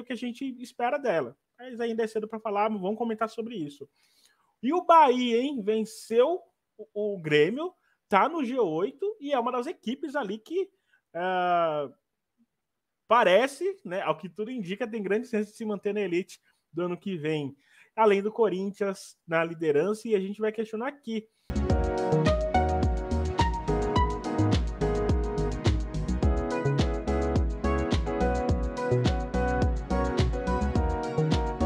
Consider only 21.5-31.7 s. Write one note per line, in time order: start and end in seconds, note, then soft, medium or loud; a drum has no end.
21.50 21.67 B2 medium
21.50 21.66 C#3 medium
21.50 21.67 F#3 medium
21.50 21.67 C#4 medium
21.50 23.64 F#4 medium
21.56 21.65 C#2 medium
21.56 closed hi-hat medium
21.56 shaker medium
21.69 21.89 D#2 loud
21.69 23.66 A#2 medium
21.69 26.19 D#3 medium
21.69 22.18 F#3 medium
21.69 23.66 F#3 medium
21.69 22.18 A#3 medium
21.69 26.19 D#4 medium
21.69 22.18 D#4 medium
21.69 22.18 F#4 medium
21.69 22.18 A#4 loud
21.69 kick loud
21.69 closed hi-hat medium
21.69 shaker medium
21.84 closed hi-hat medium
21.84 shaker medium
21.98 open hi-hat medium
21.98 shaker medium
22.12 22.31 D#3 loud
22.12 closed hi-hat medium
22.12 shaker medium
22.26 22.55 D#5 medium
22.26 kick loud
22.26 snare medium
22.26 clap loud
22.26 closed hi-hat medium
22.26 shaker medium
22.41 closed hi-hat medium
22.41 shaker medium
22.54 22.83 D#2 loud
22.54 23.19 F#3 medium
22.54 23.19 A#3 medium
22.54 23.19 D#4 medium
22.54 23.19 F#4 medium
22.54 23.19 A#4 medium
22.54 23.42 F#5 medium
22.54 open hi-hat medium
22.54 shaker medium
22.69 closed hi-hat medium
22.69 shaker medium
22.83 kick loud
22.83 closed hi-hat medium
22.83 shaker medium
22.97 closed hi-hat medium
22.97 shaker medium
23.11 23.30 D#2 medium
23.11 open hi-hat medium
23.11 shaker medium
23.25 closed hi-hat medium
23.25 shaker medium
23.39 23.59 A#1 loud
23.39 23.98 A#5 loud
23.39 kick loud
23.39 snare medium
23.39 clap loud
23.39 closed hi-hat medium
23.39 shaker medium
23.54 closed hi-hat medium
23.54 shaker medium
23.68 23.87 G#1 loud
23.68 26.20 B2 medium
23.68 26.20 G#3 medium
23.68 24.13 G#3 medium
23.68 24.13 A#3 medium
23.68 24.13 B3 medium
23.68 24.13 D#4 medium
23.68 24.13 G#4 medium
23.68 open hi-hat medium
23.68 shaker medium
23.82 closed hi-hat medium
23.82 shaker medium
23.96 24.15 G#1 loud
23.96 25.62 B5 loud
23.96 kick loud
23.96 closed hi-hat medium
23.96 shaker medium
24.10 closed hi-hat medium
24.10 shaker medium
24.24 24.56 G#3 medium
24.24 24.57 A#3 medium
24.24 24.57 B3 medium
24.24 24.57 D#4 medium
24.24 24.57 G#4 medium
24.24 open hi-hat medium
24.24 shaker medium
24.38 24.58 G#2 loud
24.38 closed hi-hat medium
24.38 shaker medium
24.52 kick loud
24.52 snare medium
24.52 clap loud
24.52 closed hi-hat medium
24.52 shaker medium
24.67 closed hi-hat medium
24.67 shaker medium
24.81 25.09 G#1 loud
24.81 25.45 G#3 medium
24.81 25.45 A#3 medium
24.81 25.45 B3 medium
24.81 25.45 D#4 medium
24.81 25.45 G#4 loud
24.81 open hi-hat medium
24.81 shaker medium
24.95 closed hi-hat medium
24.95 shaker medium
25.09 kick loud
25.09 closed hi-hat medium
25.09 shaker medium
25.24 closed hi-hat medium
25.24 shaker medium
25.38 25.57 G#1 loud
25.38 open hi-hat medium
25.38 shaker medium
25.52 closed hi-hat medium
25.52 shaker medium
25.65 25.75 G#2 loud
25.65 kick loud
25.65 snare medium
25.65 clap loud
25.65 closed hi-hat medium
25.65 shaker medium
25.80 closed hi-hat medium
25.80 shaker medium
25.94 26.04 G#1 medium
25.94 open hi-hat medium
25.94 shaker medium
26.08 26.18 B1 loud
26.08 closed hi-hat medium
26.08 shaker medium
26.22 26.42 C#2 loud
26.22 30.71 C#3 medium
26.22 28.19 E3 medium
26.22 28.19 G#3 medium
26.22 28.19 B3 medium
26.22 26.55 B3 medium
26.22 26.55 C#4 medium
26.22 28.19 E4 medium
26.22 26.55 E4 medium
26.22 26.55 G#4 loud
26.22 kick loud
26.22 closed hi-hat medium
26.22 shaker medium
26.37 shaker medium
26.50 26.61 B4 medium
26.50 open hi-hat medium
26.50 shaker medium
26.65 26.84 C#3 loud
26.65 shaker medium
26.79 26.95 B3 medium
26.79 26.95 C#4 medium
26.79 26.95 E4 medium
26.79 26.95 G#4 loud
26.79 kick loud
26.79 snare medium
26.79 clap loud
26.79 closed hi-hat medium
26.79 shaker medium
26.94 shaker medium
27.07 27.36 C#2 medium
27.07 27.39 B3 medium
27.07 27.39 C#4 medium
27.07 27.39 E4 medium
27.07 27.40 G#4 medium
27.07 open hi-hat medium
27.07 shaker medium
27.22 shaker medium
27.36 kick loud
27.36 closed hi-hat medium
27.36 shaker medium
27.50 shaker soft
27.64 27.83 C#2 loud
27.64 27.88 B3 medium
27.64 27.88 C#4 medium
27.64 27.88 E4 medium
27.64 27.88 G#4 medium
27.64 27.74 C#5 medium
27.64 open hi-hat medium
27.64 shaker medium
27.78 shaker medium
27.92 28.11 G#1 medium
27.92 kick loud
27.92 snare medium
27.92 clap loud
27.92 closed hi-hat medium
27.92 shaker medium
28.06 28.19 B3 medium
28.06 28.19 C#4 medium
28.06 28.21 E4 medium
28.06 28.21 G#4 loud
28.06 shaker medium
28.20 28.40 B1 loud
28.20 30.73 B2 medium
28.20 30.73 F#3 medium
28.20 28.88 B3 medium
28.20 28.88 C#4 medium
28.20 30.73 C#4 medium
28.20 28.89 F#4 medium
28.20 31.66 F#4 medium
28.20 28.89 B4 loud
28.20 open hi-hat medium
28.20 shaker medium
28.35 shaker medium
28.49 28.68 B1 loud
28.49 kick loud
28.49 closed hi-hat medium
28.49 shaker medium
28.63 shaker medium
28.77 28.87 B4 medium
28.77 open hi-hat medium
28.77 shaker medium
28.91 29.10 B2 loud
28.91 shaker medium
29.05 29.21 B3 medium
29.05 29.22 C#4 medium
29.05 29.22 F#4 medium
29.05 29.22 B4 loud
29.05 kick loud
29.05 snare medium
29.05 clap loud
29.05 closed hi-hat medium
29.05 shaker medium
29.20 shaker medium
29.33 29.62 B1 loud
29.33 29.66 B3 medium
29.33 29.66 C#4 medium
29.33 29.66 F#4 medium
29.33 29.66 B4 loud
29.33 open hi-hat medium
29.33 shaker medium
29.48 shaker medium
29.62 kick loud
29.62 closed hi-hat medium
29.62 shaker medium
29.76 shaker medium
29.90 30.09 B1 loud
29.90 30.14 B3 medium
29.90 30.14 C#4 medium
29.90 30.15 F#4 medium
29.90 30.15 A#4 medium
29.90 30.00 C#5 medium
29.90 open hi-hat medium
29.90 shaker soft
30.05 shaker medium
30.18 30.28 B2 loud
30.18 kick loud
30.18 snare medium
30.18 clap loud
30.18 closed hi-hat medium
30.18 shaker medium
30.33 30.57 B3 medium
30.33 30.57 C#4 medium
30.33 30.57 F#4 medium
30.33 30.57 B4 medium
30.33 shaker medium
30.47 30.57 B1 medium
30.47 30.57 B4 medium
30.47 open hi-hat medium
30.47 shaker soft
30.61 30.71 C#2 medium
30.61 shaker medium
30.75 30.94 D#2 loud
30.75 31.66 A#2 medium
30.75 31.66 D#3 medium
30.75 31.66 F#3 medium
30.75 31.07 A#3 medium
30.75 31.66 D#4 medium
30.75 31.08 D#4 medium
30.75 31.08 F#4 medium
30.75 31.08 A#4 loud
30.75 kick loud
30.75 closed hi-hat medium
30.75 shaker medium
30.90 shaker medium
31.03 31.13 A#4 medium
31.03 open hi-hat medium
31.03 shaker medium
31.18 31.37 D#3 loud
31.18 shaker medium
31.31 31.48 A#3 loud
31.31 31.48 D#4 medium
31.31 31.48 F#4 medium
31.31 31.48 A#4 loud
31.31 kick loud
31.31 snare medium
31.31 clap loud
31.31 closed hi-hat medium
31.31 shaker medium
31.46 shaker medium
31.60 31.66 D#2 loud
31.60 31.66 A#3 medium
31.60 31.66 D#4 medium
31.60 31.66 F#4 medium
31.60 31.66 C#5 loud
31.60 open hi-hat medium
31.60 shaker medium